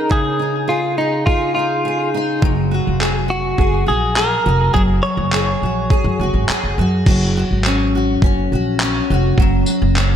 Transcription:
Already playing: steel-string acoustic guitar G#3 D#4 G#4, clean electric guitar A#4
0.09 steel-string acoustic guitar C#3, clean electric guitar G#4, kick
0.39 steel-string acoustic guitar D#4
0.68 clean electric guitar F4, steel-string acoustic guitar G#4
0.98 steel-string acoustic guitar D#4, clean electric guitar D#4
1.26 clean electric guitar F4, steel-string acoustic guitar G#4, kick
1.55 steel-string acoustic guitar D#4, clean electric guitar F4
1.85 steel-string acoustic guitar G#4
2.14 steel-string acoustic guitar D#4
2.42 upright bass F#1, steel-string acoustic guitar F#3, kick
2.71 steel-string acoustic guitar F#4
2.87 upright bass F1
3.00 steel-string acoustic guitar G#4, clap
3.28 steel-string acoustic guitar F#4, clean electric guitar F#4
3.58 upright bass F#1, steel-string acoustic guitar G#4, kick
3.86 upright bass A#1, steel-string acoustic guitar F#4, clean electric guitar G#4
4.16 steel-string acoustic guitar G#4, clean electric guitar A#4, clap
4.46 upright bass F1, steel-string acoustic guitar F#4
4.74 upright bass F#1, steel-string acoustic guitar F#3, clean electric guitar G#4, kick
5.03 clean electric guitar C#5
5.17 upright bass F#1
5.32 steel-string acoustic guitar G#4, clap
5.62 upright bass A#1, steel-string acoustic guitar F#4
5.90 steel-string acoustic guitar G#4, kick
6.04 upright bass F#2
6.19 upright bass F#1, steel-string acoustic guitar F#4
6.34 upright bass G#1
6.49 steel-string acoustic guitar G#4, muted upright bass stroke, clap
6.64 upright bass F#1
6.78 upright bass F#2, steel-string acoustic guitar F#4
7.06 upright bass F#1, steel-string acoustic guitar F#3, kick, crash
7.37 steel-string acoustic guitar F#4
7.51 upright bass G#1
7.64 steel-string acoustic guitar C#4, clap
7.95 steel-string acoustic guitar F#4
8.22 upright bass F#1, steel-string acoustic guitar C#4, kick
8.52 upright bass A#1, steel-string acoustic guitar F#4
8.80 steel-string acoustic guitar C#4, clap
9.10 upright bass F1, steel-string acoustic guitar F#4
9.38 upright bass F#1, steel-string acoustic guitar F#3, kick
9.66 steel-string acoustic guitar F#4, tambourine
9.82 upright bass F#1
9.96 steel-string acoustic guitar C#4, clap

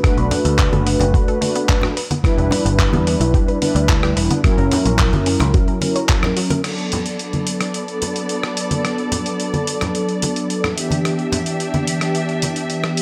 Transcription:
0.03 analog polysynth A3 D4 F#4 B4, synth arpeggio sound A3, muted picked electric bass stroke, kick, cross-stick, closed hi-hat
0.17 picked electric bass B1, synth arpeggio sound B3, closed hi-hat
0.31 synth arpeggio sound D4, open hi-hat, low conga
0.45 picked electric bass D2, synth arpeggio sound A3, closed hi-hat
0.59 synth arpeggio sound A4, kick, clap, closed hi-hat
0.73 picked electric bass F#1, synth arpeggio sound A3, closed hi-hat, high conga
0.87 synth arpeggio sound B3, open hi-hat
0.99 picked electric bass F#1, synth arpeggio sound D4, closed hi-hat, low conga
1.14 synth arpeggio sound F#4, kick, closed hi-hat
1.28 synth arpeggio sound A4, closed hi-hat
1.41 analog polysynth A3 D4 F#4 B4, synth arpeggio sound A3, open hi-hat, high conga
1.55 synth arpeggio sound B3, closed hi-hat
1.69 synth arpeggio sound D4, kick, clap, closed hi-hat
1.81 synth arpeggio sound F#4, cross-stick, closed hi-hat, low conga
1.97 synth arpeggio sound B4, open hi-hat
2.11 synth arpeggio sound B3, closed hi-hat, high conga
2.23 analog polysynth G3 D4 E4 B4, synth arpeggio sound B3, muted picked electric bass stroke, kick, cross-stick, closed hi-hat
2.38 picked electric bass E1, synth arpeggio sound D4, closed hi-hat
2.51 synth arpeggio sound E4, open hi-hat, low conga
2.65 picked electric bass G1, synth arpeggio sound B3, closed hi-hat
2.79 synth arpeggio sound B4, kick, clap, closed hi-hat
2.93 picked electric bass E2, synth arpeggio sound B3, closed hi-hat, high conga
3.07 synth arpeggio sound D4, open hi-hat
3.20 picked electric bass B1, synth arpeggio sound E4, closed hi-hat
3.34 synth arpeggio sound G4, kick, closed hi-hat
3.48 synth arpeggio sound B4, closed hi-hat
3.61 analog polysynth G3 D4 E4 B4, synth arpeggio sound B3, open hi-hat, high conga
3.75 picked electric bass D2, synth arpeggio sound D4, closed hi-hat
3.89 synth arpeggio sound E4, kick, clap, closed hi-hat
4.03 synth arpeggio sound G4, cross-stick, closed hi-hat
4.16 picked electric bass E1, synth arpeggio sound B4, open hi-hat
4.31 synth arpeggio sound B3, closed hi-hat, high conga
4.43 analog polysynth F#3 C#4 E4 A#4, synth arpeggio sound A#3, muted picked electric bass stroke, kick, cross-stick, closed hi-hat
4.58 picked electric bass F#1, synth arpeggio sound C#4, closed hi-hat
4.71 synth arpeggio sound E4, open hi-hat, low conga
4.86 picked electric bass A#1, synth arpeggio sound A#3, closed hi-hat
4.99 synth arpeggio sound A#4, kick, clap, closed hi-hat
5.13 picked electric bass F#2, synth arpeggio sound A#3, closed hi-hat, high conga
5.26 synth arpeggio sound C#4, open hi-hat
5.40 picked electric bass C#2, synth arpeggio sound E4, cross-stick, closed hi-hat, low conga
5.54 synth arpeggio sound F#4, kick, closed hi-hat
5.68 synth arpeggio sound A#4, closed hi-hat
5.81 analog polysynth F#3 C#4 E4 A#4, synth arpeggio sound C#4, open hi-hat, high conga
5.96 synth arpeggio sound C#5, closed hi-hat
6.09 synth arpeggio sound F#4, kick, clap, closed hi-hat
6.23 synth arpeggio sound C#4, cross-stick, closed hi-hat, low conga
6.37 synth arpeggio sound F#4, open hi-hat
6.50 synth arpeggio sound A#4, closed hi-hat, high conga
6.64 analog polysynth F#3 B3 D4 A4, string section B3 A4 D5, cross-stick, closed hi-hat, crash
6.78 closed hi-hat
6.92 closed hi-hat, low conga
7.06 closed hi-hat
7.19 closed hi-hat
7.33 closed hi-hat, high conga
7.47 closed hi-hat
7.61 cross-stick, closed hi-hat
7.74 closed hi-hat
7.88 closed hi-hat
8.02 closed hi-hat, muted conga, high conga
8.16 closed hi-hat
8.29 closed hi-hat
8.43 cross-stick, closed hi-hat
8.57 closed hi-hat
8.71 closed hi-hat, high conga
8.85 cross-stick, closed hi-hat
8.98 closed hi-hat
9.12 closed hi-hat, low conga
9.26 closed hi-hat
9.40 closed hi-hat
9.54 closed hi-hat, high conga
9.67 closed hi-hat
9.81 cross-stick, closed hi-hat, low conga
9.95 closed hi-hat
10.09 closed hi-hat
10.22 closed hi-hat, muted conga, high conga
10.36 closed hi-hat
10.50 closed hi-hat
10.64 cross-stick, closed hi-hat, low conga
10.77 analog polysynth E3 B3 D4 G4, string section D4 G4 E5, closed hi-hat
10.91 closed hi-hat, high conga
11.05 cross-stick, closed hi-hat
11.19 closed hi-hat
11.32 closed hi-hat, low conga
11.46 closed hi-hat
11.60 closed hi-hat
11.74 closed hi-hat, high conga
11.87 closed hi-hat
12.01 cross-stick, closed hi-hat
12.15 closed hi-hat
12.29 closed hi-hat
12.42 closed hi-hat, muted conga, high conga
12.56 closed hi-hat
12.70 closed hi-hat
12.84 cross-stick, closed hi-hat
12.97 closed hi-hat

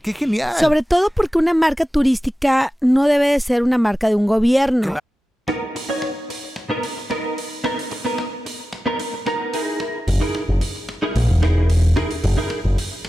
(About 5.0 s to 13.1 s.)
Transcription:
5.48 clean electric guitar B3 D#4 A#4, kick
5.75 muted clean electric guitar stroke, open hi-hat
5.89 clean electric guitar B3 D#4 C#5
6.02 kick
6.29 muted clean electric guitar stroke, open hi-hat
6.56 kick
6.70 clean electric guitar B3 D#4 A#4
6.83 open hi-hat
6.97 muted clean electric guitar stroke
7.10 clean electric guitar B3 D#4 A#4, kick
7.38 open hi-hat
7.64 clean electric guitar B3 D#4 A#4, kick
7.79 open hi-hat
7.91 muted clean electric guitar stroke, open hi-hat
8.05 clean electric guitar B3 D#4 A#4
8.18 kick
8.45 muted clean electric guitar stroke, open hi-hat
8.73 kick
8.86 clean electric guitar B3 D#4 A#4
9.00 open hi-hat
9.13 muted clean electric guitar stroke
9.26 clean electric guitar B3 D#4 A#4 A#5, kick
9.53 clean electric guitar D#4 E4 G#4 A#4, open hi-hat
9.80 kick
10.08 picked electric bass F#1, muted clean electric guitar stroke, open hi-hat
10.21 clean electric guitar D#4 E4 G#4 A#4
10.35 kick
10.49 picked electric bass F#1
10.61 muted clean electric guitar stroke, open hi-hat
10.89 kick
11.02 clean electric guitar D#4 E4 G#4 A#4
11.16 picked electric bass A#1, open hi-hat
11.29 picked electric bass E1, muted clean electric guitar stroke
11.42 clean electric guitar D#4 E4 G#4 A#4, kick
11.70 open hi-hat
11.96 clean electric guitar D#4 E4 G#4 A#4, kick
12.11 open hi-hat
12.24 picked electric bass F#1, muted clean electric guitar stroke, open hi-hat
12.37 clean electric guitar D#4 E4 G#4 A#4
12.50 kick
12.65 picked electric bass F#1
12.77 muted clean electric guitar stroke, open hi-hat
13.05 kick

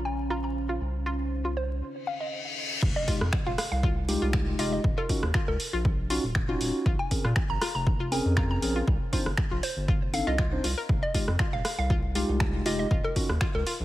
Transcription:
Already playing: analog synth bass A#1, ambient pad C#4 C5
0.05 synth pluck G#5
0.30 synth arpeggio sound F4, synth pluck A#5
0.44 synth pluck A#5
0.69 synth arpeggio sound F4
0.81 analog synth bass C2
1.06 synth arpeggio sound F4
1.45 synth arpeggio sound F4
1.57 synth pluck C5
1.82 reverse cymbal
2.07 synth pluck F5
2.20 synth pluck D#5
2.83 analog synth bass F1, kick, crash, impact
2.96 synth pluck D#5
3.08 tine electric piano G#3 D#4 F4 G4, synth arpeggio sound F4, kick, open hi-hat
3.21 analog synth bass F2, cross-stick
3.33 finger snap, kick
3.46 analog synth bass D#1, synth arpeggio sound F4, synth pluck F5
3.58 synth pluck F5, cross-stick, open hi-hat
3.71 analog synth bass C2, synth pluck F5
3.83 synth arpeggio sound F4, kick
4.08 tine electric piano G#3 D#4 F4 G4, open hi-hat
4.22 analog synth bass C2, synth arpeggio sound F4
4.33 finger snap, kick
4.59 analog synth bass F1, tine electric piano G#3 D#4 F4 G4, synth arpeggio sound F4, synth pluck D#5, open hi-hat
4.73 synth pluck D#5
4.84 analog synth bass D#1, kick
4.98 synth arpeggio sound F4, synth pluck A#4
5.09 tine electric piano C#4 D#4 F4 F#4, kick, open hi-hat
5.23 analog synth bass D#2, cross-stick
5.34 synth arpeggio sound F4, finger snap, kick
5.48 analog synth bass C#2, synth pluck A#4
5.60 open hi-hat
5.73 analog synth bass A#1, synth arpeggio sound F4
5.85 kick
6.10 tine electric piano C#4 D#4 F4 F#4, synth arpeggio sound F4, open hi-hat
6.24 analog synth bass D#1
6.35 finger snap, kick
6.49 tine electric piano C#4 D#4 F4 F#4, synth arpeggio sound F4
6.61 analog synth bass D#1, open hi-hat
6.86 analog synth bass A#1, synth arpeggio sound F4, kick
6.99 synth pluck G#5
7.11 tine electric piano C4 C#4 G#4 A#4, kick, open hi-hat
7.25 analog synth bass A#2, synth arpeggio sound F4, cross-stick
7.36 finger snap, kick
7.50 analog synth bass G#1, synth pluck A#5
7.61 synth arpeggio sound F4, synth pluck A#5, cross-stick, open hi-hat
7.75 analog synth bass F1, synth pluck A#5
7.87 kick
8.00 synth arpeggio sound F4
8.12 tine electric piano C4 C#4 G#4 A#4, synth pluck G#5, open hi-hat
8.25 analog synth bass F2
8.37 synth arpeggio sound F4, synth pluck A#5, finger snap, kick
8.51 synth pluck A#5
8.62 analog synth bass A#1, tine electric piano C4 C#4 G#4 A#4, open hi-hat
8.76 synth arpeggio sound F4
8.88 analog synth bass C2, kick
9.12 tine electric piano C4 D4 D#4 C5, synth arpeggio sound F4, kick, open hi-hat
9.26 analog synth bass G1, cross-stick
9.37 finger snap, kick
9.51 analog synth bass A#1, synth arpeggio sound F4
9.63 synth pluck C5, open hi-hat
9.77 analog synth bass G1
9.88 synth arpeggio sound F4, kick
10.13 tine electric piano C4 D4 D#4 A4, synth pluck F5, open hi-hat
10.27 analog synth bass C2, synth arpeggio sound F4, synth pluck D#5
10.38 synth arpeggio sound F4, finger snap, kick
10.52 tine electric piano C4 D4 D#4 C5
10.64 analog synth bass C2, synth arpeggio sound F4, open hi-hat
10.78 synth arpeggio sound A#4
10.89 analog synth bass F1, kick
11.03 synth pluck D#5
11.14 tine electric piano G#3 D#4 F4 G4, synth arpeggio sound F4, kick, open hi-hat
11.28 analog synth bass F2, cross-stick
11.39 synth arpeggio sound F4, finger snap, kick
11.53 analog synth bass D#1, synth pluck F5
11.65 synth pluck F5, cross-stick, open hi-hat
11.78 analog synth bass C2, synth pluck F5
11.90 synth arpeggio sound F4, kick
12.15 tine electric piano G#3 D#4 F4 G4, synth arpeggio sound F4, open hi-hat
12.29 analog synth bass C2
12.40 finger snap, kick
12.65 analog synth bass F1, tine electric piano G#3 D#4 F4 G4, synth arpeggio sound F4, synth pluck D#5, open hi-hat
12.79 synth pluck D#5
12.91 analog synth bass D#1, synth arpeggio sound F4, kick
13.04 synth pluck A#4
13.16 tine electric piano C#4 D#4 F4 F#4, kick, open hi-hat
13.30 analog synth bass D#2, cross-stick
13.41 synth arpeggio sound F4, finger snap, kick
13.55 analog synth bass C#2, synth pluck A#4
13.67 synth arpeggio sound F4, open hi-hat
13.80 analog synth bass A#1

